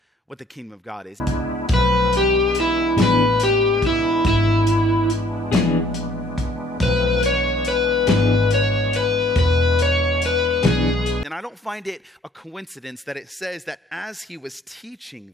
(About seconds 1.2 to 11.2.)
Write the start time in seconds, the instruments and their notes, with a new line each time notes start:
Already playing: fingered electric bass C#2, tonewheel organ G#3 B3 D4 E4
1.27 kick, closed hi-hat
1.69 fingered electric bass B1, tonewheel organ F3 A3 C4 D#4, kick, closed hi-hat
1.74 electric slide guitar B4
2.13 tonewheel organ E3 G#3 B3 D4, closed hi-hat
2.17 electric slide guitar G4
2.55 closed hi-hat
2.60 electric slide guitar E4
2.97 fingered electric bass A1, clean electric guitar E3 B3 D4 G#4, snare, closed hi-hat
3.02 electric slide guitar B4
3.40 electric slide guitar G4, closed hi-hat
3.82 kick, closed hi-hat
3.86 electric slide guitar E4
4.25 fingered electric bass G#1, electric slide guitar E4, kick, closed hi-hat
4.67 closed hi-hat
5.10 closed hi-hat
5.52 fingered electric bass A#1, clean electric guitar E3 B3 D4 G#4, snare, closed hi-hat
5.94 closed hi-hat
6.38 kick, closed hi-hat
6.80 fingered electric bass B1, tonewheel organ F3 A3 C4 D#4, electric slide guitar B4, kick, closed hi-hat
7.23 tonewheel organ E3 G#3 B3 D4, electric slide guitar C#5, closed hi-hat
7.65 electric slide guitar B4, closed hi-hat
8.07 fingered electric bass G#1, clean electric guitar E3 B3 D4 G#4, electric slide guitar B4, snare, closed hi-hat
8.51 electric slide guitar C#5, closed hi-hat
8.93 electric slide guitar B4, closed hi-hat
9.36 fingered electric bass E1, electric slide guitar B4, kick, closed hi-hat
9.79 electric slide guitar C#5, closed hi-hat
10.22 closed hi-hat
10.26 electric slide guitar B4
10.63 fingered electric bass B1, clean electric guitar E3 B3 D4 G#4, snare, closed hi-hat
10.67 electric slide guitar G#4
11.06 closed hi-hat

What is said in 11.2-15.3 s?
And I don't find it a coincidence that it says that as he was teaching